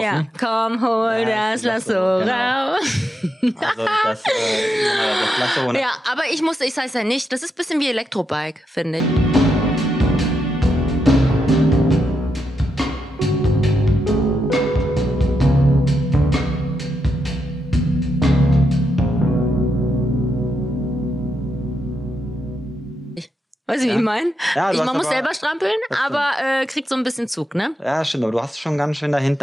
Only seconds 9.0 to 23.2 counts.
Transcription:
Already playing: E3 A3 B3 D4 F#4
9.16 G#1, kick
9.34 G#1, snare, closed hi-hat
9.77 closed hi-hat
10.00 F#1, kick, closed hi-hat
10.19 closed hi-hat
10.62 E1, kick, closed hi-hat
10.88 closed hi-hat
11.05 C2 D#3, snare, closed hi-hat
11.30 A1
11.47 D#3 A3 C4 D4 G4, snare, closed hi-hat
11.72 A#1, kick, closed hi-hat
11.91 B1, kick, closed hi-hat
12.35 cross-stick, closed hi-hat
12.58 kick, closed hi-hat
12.77 cross-stick, closed hi-hat
13.19 G#1 D3 G#3 C#4 F#4, closed hi-hat
13.44 G#1, kick, closed hi-hat
13.63 closed hi-hat
13.88 kick
14.06 A1 G#4, closed hi-hat
14.50 B4, cross-stick, closed hi-hat
14.76 kick, cross-stick
14.96 B1, cross-stick, closed hi-hat
15.21 kick, closed hi-hat
15.40 C#2 D3 F3 B3, kick, closed hi-hat
15.87 closed hi-hat
16.12 D2, kick, closed hi-hat
16.32 cross-stick, closed hi-hat
16.79 closed hi-hat
17.05 kick, closed hi-hat
17.25 closed hi-hat
17.73 D3 F3 B3, kick, closed hi-hat
18.02 closed hi-hat
18.21 C#2 F3 A3 B3, cross-stick, closed hi-hat
18.51 cross-stick
18.71 closed hi-hat
18.98 A#1, kick
19.16 D3 G#3
19.21 B1 B3 C#4
19.27 F#4

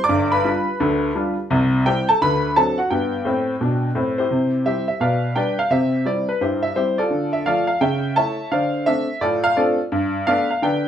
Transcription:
0.04 D5 D6
0.09 G1 G2
0.32 B4 B5
0.45 G3 D4 F4
0.80 D2 D3
1.15 G3 D4 F4
1.50 C2 C3
1.86 G3 C4 E4 G4 G5
2.09 A4 A5
2.21 D2 D3 B4 B5
2.56 F#3 C4 D4 A4 A5
2.78 F#4 F#5
2.90 G2 B3 G4 G5
3.25 A2 C4
3.61 B2 D4
3.95 A2 C4
4.18 E4 G4 C5
4.31 C3
4.65 G3 C4 E4 G4 C5 E5
4.88 E5
5.00 B2 B4 D5 F5
5.36 G3 D4 G4 B4 D5 G5
5.59 F5
5.70 C3 G4 C5 E5
6.05 G3 C4 E4 D5
6.29 B4
6.41 G2 E4 G4 C5
6.63 E5
6.76 G3 C4 E4 G4 C5
6.98 F4 A4 D5
7.10 D3
7.33 E5
7.46 F3 A3 F4 A4 D5 F5
7.67 F5
7.81 C#3 C#5 E5 G5
8.16 A3 E4 C#5 E5 A5
8.51 D3 C5 D5 F5
8.86 A3 C4 D4 E5
9.21 A2 F4 A4 D5
9.44 F5
9.56 A3 C4 D4 F4 A4 D5
9.92 G2
10.27 A3 B3 D4 B4 D5 F5
10.51 F5
10.62 D3 B4 D5 G5

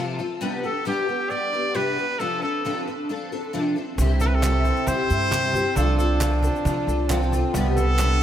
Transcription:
Already playing: C3 F3 C4 F4
0.00 A4
0.19 C4 F4 A4
0.41 C3 G3 B3 D4 G4
0.64 B3 D4 G4 A4
0.85 C3 G3 B3 D4 G4
1.08 B3 D4 G4
1.30 G3 B3 D4 G4 D5
1.53 B3 D4 G4
1.74 C3 G3 B3 D4 G4 B4
1.97 B3 D4 G4
2.19 C3 F3 C4 D4 A4
2.42 C4 D4 A4
2.65 C3 F3 C4 D4 A4
2.88 C4 D4 A4
3.09 F3 C4 D4 A4
3.32 C4 D4 A4
3.53 C3 F3 C4 D4 A4
3.76 C4 D4 A4
3.98 C2 C3 G3 C4 E4 G4, cajon bass, shaker
4.20 C4 E4 G4 A4, cajon bass, shaker
4.27 B4
4.35 A4
4.42 C3 G3 C4 E4 G4, cajon bass, cajon slap, clap, shaker
4.65 C4 E4 G4, cajon bass
4.77 shaker
4.87 C3 G3 C4 E4 G4 C5, cajon bass, shaker
5.10 G2 C4 E4 G4, shaker
5.31 C3 G3 C4 E4 G4, cajon bass, cajon slap, clap, shaker
5.44 shaker
5.54 C4 E4 G4, cajon bass, shaker
5.76 C2 C3 F3 C4 D4 F4 A4, cajon bass, shaker
5.98 C4 F4 A4, cajon bass, shaker
6.20 C3 F3 C4 F4 A4, cajon bass, cajon slap, clap, shaker
6.43 C4 F4 A4, cajon bass, shaker
6.56 shaker
6.65 C3 F3 C4 F4 A4, cajon bass, shaker
6.87 C2 C4 F4 A4, shaker
7.10 C3 F3 C4 F4 A4, cajon bass, cajon slap, clap, shaker
7.22 shaker
7.32 C4 F4 A4, cajon bass, shaker
7.54 C2 C3 G3 B3 D4 G4, cajon bass, shaker
7.77 B3 D4 G4 A4, cajon bass, shaker
7.99 C3 G3 B3 D4 G4, cajon bass, cajon slap, clap, shaker

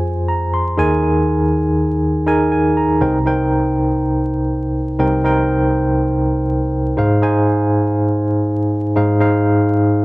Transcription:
Already playing: F2 F4 G#4 C5 G#5
0.28 A#5
0.54 C6
0.77 D#2 D#3 D#4 G#4 A#4 G#5
2.27 D#4 G#4 A#4 G#5
2.52 G#5
2.77 A#5
3.01 C2 C3 D#4 A#4 C5 G5
3.26 D#4 A#4 C5 G5
4.99 C2 C3 D#4 A#4 C5 G5
5.24 D#4 A#4 C5 G5
6.97 G#2 D#4 G#4 C5 F5
7.22 D#4 G#4 C5 G#5
8.96 G#2 D#4 G#4 C5 F5
9.20 D#4 G#4 C5 F5

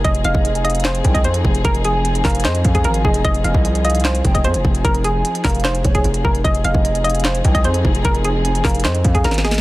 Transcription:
Already playing: C4 D#4 G#4
0.04 F1 F3 D#5, kick, closed hi-hat
0.15 closed hi-hat
0.24 F1 D#5 F5, closed hi-hat
0.35 F1, kick
0.45 closed hi-hat
0.55 closed hi-hat
0.64 D#5 F5, closed hi-hat
0.70 closed hi-hat
0.75 closed hi-hat
0.80 closed hi-hat
0.85 C5, snare, clap, closed hi-hat
0.95 closed hi-hat
1.04 C2 G5, kick, closed hi-hat
1.14 D#5, kick, closed hi-hat
1.24 F2 C5, closed hi-hat
1.34 closed hi-hat
1.45 F1, kick
1.55 closed hi-hat
1.65 F1 A#4, kick, closed hi-hat
1.75 closed hi-hat
1.85 G#4 G#5, closed hi-hat
2.05 closed hi-hat
2.15 closed hi-hat
2.25 F1 A#4 F5, kick, snare, clap, closed hi-hat, open hi-hat
2.30 closed hi-hat
2.35 closed hi-hat
2.40 closed hi-hat
2.45 F2 C5 D#5, snare, clap, closed hi-hat
2.55 closed hi-hat
2.64 F2 F5, kick, closed hi-hat
2.75 G#4, kick, closed hi-hat
2.84 G#1 A#4, closed hi-hat
2.94 closed hi-hat
3.05 F1 G#4 D#5, kick
3.14 closed hi-hat
3.25 F1 D#5, kick, closed hi-hat
3.34 closed hi-hat
3.44 F1 D#5 F5, closed hi-hat
3.54 C2, kick
3.65 closed hi-hat
3.75 closed hi-hat
3.84 D#5 F5, closed hi-hat
3.90 closed hi-hat
3.95 closed hi-hat
4.00 closed hi-hat
4.04 C5, snare, clap, closed hi-hat
4.15 closed hi-hat
4.25 F1 G5, kick, closed hi-hat
4.34 D#5, kick, closed hi-hat
4.44 F2 C5, closed hi-hat
4.54 F1, closed hi-hat
4.65 F1, kick
4.75 closed hi-hat
4.85 F1 A#4, kick, closed hi-hat
4.95 closed hi-hat
5.04 G#4 G#5, closed hi-hat
5.25 closed hi-hat
5.35 closed hi-hat
5.44 F1 A#4 F5, kick, snare, clap, closed hi-hat, open hi-hat
5.50 closed hi-hat
5.55 closed hi-hat
5.60 closed hi-hat
5.64 C5, snare, clap, closed hi-hat
5.75 closed hi-hat
5.84 F1 C#5, kick, closed hi-hat
5.95 G#4, kick, closed hi-hat
6.04 F1, closed hi-hat
6.14 closed hi-hat
6.25 F1 A#4, kick
6.35 closed hi-hat
6.44 F1 F3 C4 D#4 G#4 D#5, kick, closed hi-hat
6.55 closed hi-hat
6.64 F1 D#5 F5, closed hi-hat
6.75 F1, kick
6.85 closed hi-hat
6.95 closed hi-hat
7.04 D#5 F5, closed hi-hat
7.10 closed hi-hat
7.15 closed hi-hat
7.20 closed hi-hat
7.25 C5, snare, clap, closed hi-hat
7.35 closed hi-hat
7.45 C2 G5, kick, closed hi-hat
7.55 D#5, kick, closed hi-hat
7.64 F2 C5, closed hi-hat
7.74 closed hi-hat
7.85 F1, kick
7.95 closed hi-hat
8.05 F1 A#4, kick, closed hi-hat
8.15 closed hi-hat
8.24 G#4 G#5, closed hi-hat
8.45 closed hi-hat
8.55 closed hi-hat
8.65 F1 A#4 F5, kick, snare, clap, closed hi-hat, open hi-hat
8.70 closed hi-hat
8.75 closed hi-hat
8.80 closed hi-hat
8.85 F2 C5 D#5, snare, clap, closed hi-hat
8.95 closed hi-hat
9.04 F2 F5, kick, closed hi-hat
9.15 G#4, kick, closed hi-hat
9.24 G#1 A#4, snare, closed hi-hat
9.31 snare, closed hi-hat
9.38 snare
9.44 G#4 D#5, snare
9.51 snare, closed hi-hat

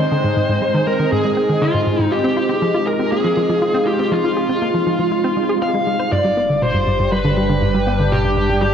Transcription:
Already playing: G#3 C4 D#4 C5 G5
0.12 D3
0.24 G#2
0.37 G#2
0.49 G#2
0.62 G#3
0.74 D#3
0.87 G#3 A#4
1.00 D#3
1.12 G#2 G#4
1.25 G#3
1.37 C4
1.49 D#3
1.62 D3 F4
1.74 G#2
1.87 G#2
1.99 G#2
2.12 F4 G4
2.24 C4
2.30 F4
2.37 F4
2.49 C4
2.62 F3
2.74 F4
2.87 G#4 A#4
2.99 C4
3.12 A#3 G#4
3.24 F3
3.37 F3
3.49 F3
3.62 F4
3.74 C4
3.87 F4 G4
3.99 C4
4.12 F3 F4
4.24 F4
4.37 G#4
4.49 C4
4.62 A#3
4.75 F3
4.87 F3
4.99 F3
5.12 F4
5.24 C4
5.37 G#3
5.49 G#4
5.62 C4 F5
5.74 G#3
5.87 G#3
5.99 C5
6.12 G1 G2 G3 D5
6.24 G3 D4
6.30 G4
6.37 B3
6.46 D3 G5
6.62 B2 C5
6.74 G2
6.87 G2
6.99 G2
7.12 G3 B4
7.24 D3
7.37 G3
7.49 D3
7.62 G2
7.74 G3
7.87 B3
8.00 D3
8.12 B2 G4
8.25 G2
8.37 G2
8.50 G2
8.62 G3 G4

